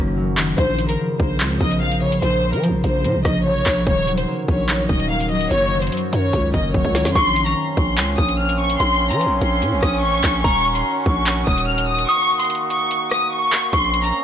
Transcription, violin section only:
0.58 C5
0.89 A#4
1.19 C5
1.61 D#5
1.81 F5
2.03 C#5
2.22 C5
2.53 A#4
2.83 C5
3.25 D#5
3.45 C#5
3.87 C#5
4.17 C5
4.48 C#5
4.89 D#5
5.10 F5
5.31 D#5
5.51 C#5
5.82 C5
6.13 C#5
6.55 D#5
6.75 C#5
7.15 C6
7.46 A#5
7.77 C6
8.18 D#6
8.39 F6
8.60 C#6
8.80 C6
9.10 A#5
9.41 C6
9.82 D#6
10.02 C#6
10.44 C#6
10.75 C6
11.06 C#6
11.47 D#6
11.68 F6
11.88 D#6
12.09 C#6
12.40 C6
12.71 C#6
13.12 D#6
13.32 C#6
13.73 C6
14.04 A#5

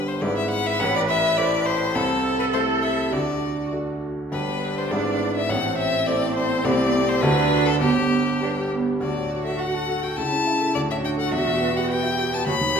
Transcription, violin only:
0.08 C5
0.22 D5
0.38 E5
0.51 F#5
0.67 E5
0.80 F#5
0.96 D5
1.09 E5
1.37 D5
1.66 C5
1.95 A4
2.39 B4
2.53 C5
2.82 E5
3.13 D5
4.32 B4
4.78 C5
4.91 D5
5.36 E5
5.50 F#5
5.78 E5
6.06 D5
6.36 C5
6.65 D5
7.09 C5
7.21 B4
7.66 A4
7.80 G4
9.01 D5
9.45 E5
9.59 F#5
10.03 G5
10.16 A5
10.75 D5
10.91 E5
11.04 G5
11.20 F#5
11.34 E5
11.77 F#5
11.90 G5
12.34 A5
12.47 B5

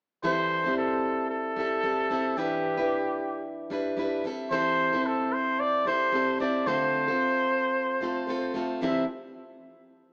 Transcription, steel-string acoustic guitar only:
0.23 C3 E3 G3 C4 E4 A4
0.64 G3 C4 E4 A4
1.56 G3 C4 E4 A4
1.83 G3 C4 E4 A4
2.10 G3 C4 E4 A4
2.37 E3 G3 D4 E4 B4
2.77 D4 E4 B4
3.70 G3 D4 E4 B4
3.97 G3 D4 E4 B4
4.24 G3 C4 E4 A4
4.51 E3 G3 C4 E4 A4
4.93 C4 E4 A4
5.85 G3 C4 E4 A4
6.12 G3 C4 E4 A4
6.39 G3 C4 E4 A4
6.66 D3 A3 C4 F4 A4
7.08 C4 F4 A4
8.01 A3 C4 F4 A4
8.27 A3 C4 F4 A4
8.54 A3 C4 F4 A4
8.81 C3 E3 G3 C4 E4 A4

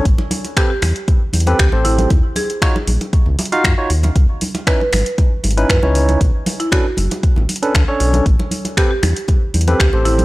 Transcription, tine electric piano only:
0.57 C4 G4 A4 B4
1.47 C4 G4 A4 B4
1.73 C4 G4 A4 C5
2.62 D#4 F4 F#4 C#5
3.52 D#4 F4 F#4 F5
3.78 D#4 F4 F#4 C#5
4.67 C#4 D#4 E4 B4
5.57 C#4 D#4 E4 B4
5.83 C#4 D#4 E4 C#5
6.72 C#4 D4 A4 B4
7.62 C#4 D4 A4 B4
7.88 C#4 D4 A4 C#5
8.77 C4 G4 A4 B4
9.68 C4 G4 A4 B4
9.93 C4 G4 A4 C5

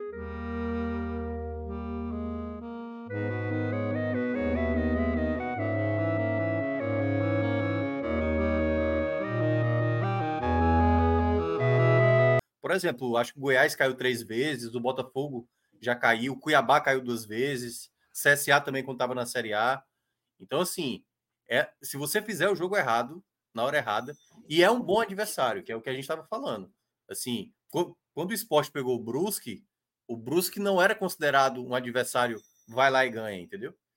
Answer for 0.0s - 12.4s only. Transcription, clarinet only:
Already playing: G#4
0.12 A#4
3.10 B4
3.73 C#5
3.95 D#5
4.14 B4
4.36 C#5
4.56 E5
4.77 D#5
4.99 E5
5.18 D#5
5.40 F#5
5.59 E5
6.80 C#5
8.03 C#5
9.24 D#5
10.03 G5
10.42 G#5
11.60 E5

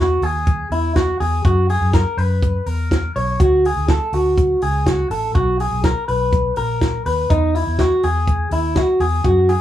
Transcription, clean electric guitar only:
0.00 F#4
0.23 G#4
0.72 E4
0.96 F#4
1.20 G#4
1.45 F#4
1.70 G#4
1.94 A#4
2.18 B4
2.66 A#4
3.16 C#5
3.40 F#4
3.66 G#4
3.90 A4
4.14 F#4
4.63 G#4
4.86 F#4
5.11 A4
5.35 F#4
5.61 G#4
5.85 A#4
6.08 B4
6.57 A#4
7.06 B4
7.30 D#4
7.55 E4
7.79 F#4
8.04 G#4
8.53 E4
8.77 F#4
9.01 G#4
9.25 F#4
9.49 G#4

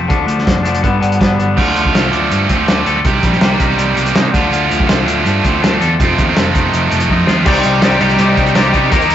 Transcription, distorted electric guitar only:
1.56 D3 A3 D4 F4
3.04 C3 D#3 G3 C4 G4
4.34 D3 A3 D4 F4
6.00 F2 C3 F3 A3 C4 F4
7.46 C3 D#3 G3 D#4 G4
7.83 C3 D#3 G3 D#4 G4
8.00 C3 D#3 G3 D#4 G4
8.20 C3 D#3 G3 D#4 G4
8.57 C3 D#3 G3 D#4 G4
8.73 C3 D#3 G3 D#4 G4
8.92 D#3 A#3 D#4 G4

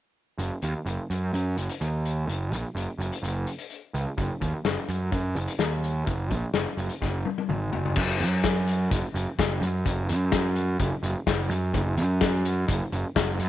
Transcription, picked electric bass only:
0.38 F#1
0.63 D#2
0.86 F#1
1.10 F#2
1.33 F#2
1.57 F#1
1.81 D#2
2.28 F#1
2.52 A#1
2.75 F#1
2.99 F#1
3.23 F#1
3.94 C#2
4.18 F#1
4.41 D#2
4.65 F#1
4.89 F#2
5.12 F#2
5.36 F#1
5.59 D#2
6.07 F#1
6.31 A#1
6.54 F#1
6.77 F#1
7.02 F#1
7.49 G#1
7.73 F#1
7.97 F#1
8.20 F#2
8.91 F#1
9.14 F#1
9.39 F#1
9.61 F#2
9.86 F#1
10.09 F#2
10.79 F#1
11.03 F#1
11.27 F#1
11.49 F#2
11.74 F#1
11.97 F#2
12.68 F#1
12.92 F#1
13.16 F#1
13.39 F#2

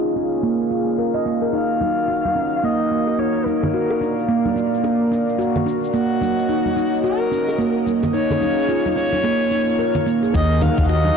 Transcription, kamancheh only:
1.55 F5
2.64 D#5
3.19 C#5
3.46 A#4
5.93 F#4
7.04 A#4
8.14 C#5
8.96 C#5
10.35 D#5
10.62 F5
10.90 D#5

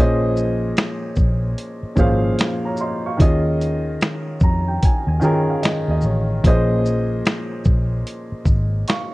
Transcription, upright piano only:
Already playing: A#2 F3 C#4
0.00 G#4 C5 D#5
1.95 A#2 F3 C#4 G#4 C5
2.00 F5
2.65 C#5 A#5
2.81 D#5 C6
3.06 F5 C#6
3.17 D#3 C#4 F4 G#4
3.21 D#5
4.44 A#5
4.68 G5
4.85 G#5
5.08 G#5
5.20 D#3 C#4 F4 G#4 G5
5.24 A#4
5.50 F5
5.63 D#5
5.91 D#5
6.04 C#5
6.44 A#2 F3 C#4 G#4 C5
6.48 D#5
8.88 F5 C#6

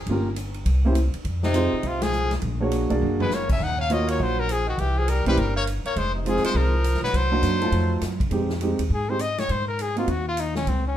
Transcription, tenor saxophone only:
1.44 C3
1.85 C3
2.04 F3
3.22 G#3
3.33 A#3
3.50 C#4
3.62 D#4
3.78 C#4
3.92 A#3
4.07 A#3
4.21 F#3
4.38 F#3
4.49 F3
4.66 D#3
4.79 E3
4.98 F3
5.09 G3
5.28 G3
5.40 G3
5.56 A#3
5.86 A#3
5.97 G#3
6.15 C3
6.29 F3
6.44 G#3
6.56 F3
7.04 F#3
7.16 F#3

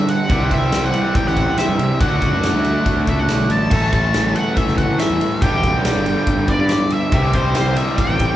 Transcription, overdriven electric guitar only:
Already playing: G2 D3 G3 B3 D4 G4
0.29 C3 E3 G3 C4 G4
2.00 D3 A3 D4 F#4
3.71 A2 E3 A3 C#4 A4
5.41 G2 D3 G3 B3 D4 G4
7.11 C3 E3 G3 C4 G4

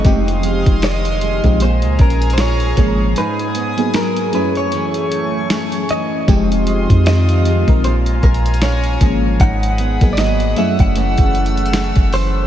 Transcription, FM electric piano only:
0.04 F3 G#3 C4 D#4 G4
1.43 F3 G#3 C4 D#4 G4
2.77 F3 G#3 A#3 C#4 G#4
3.77 F#3 A#3 B3 D#4 G#4
4.33 F#3 A3 C#4 E4 G#4
6.27 F3 G#3 C4 D#4 G4
7.67 F3 G#3 C4 D#4 A#4
9.00 F3 G#3 A#3 C#4 G#4
10.01 F#3 A#3 B3 D#4 G#4
10.56 F#3 A3 C#4 E4 G#4

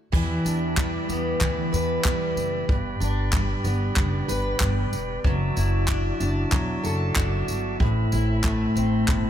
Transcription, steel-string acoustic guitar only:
0.12 E3
0.45 D4
0.76 G3
1.09 B3
1.40 E3
1.72 B4
2.04 G3
2.69 G2
3.00 D4
3.33 G3
3.64 B3
4.28 B4
4.60 G3
5.24 F#3
5.56 E4
5.88 D4
6.20 D4
6.51 F#3
6.84 A4
7.17 D4
7.80 A2
8.12 E4
8.44 A3
8.75 C4
9.08 A2

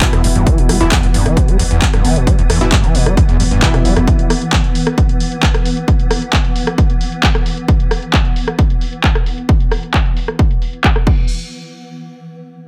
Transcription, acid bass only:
0.01 E2
0.13 E2
0.24 G2
0.35 G2
0.47 E3
0.58 B2
0.69 G3
0.81 E2
0.92 E2
1.03 G2
1.14 G2
1.26 E3
1.37 B2
1.48 G3
1.59 E2
1.71 E2
1.82 G2
1.93 G2
2.05 E3
2.16 B2
2.27 G3
2.39 E2
2.50 E2
2.61 G2
2.72 G2
2.84 E3
2.95 B2
3.06 G3
3.17 E2
3.29 E2
3.40 G2
3.51 G2
3.62 E3
3.74 B2
3.85 G3
3.96 E2

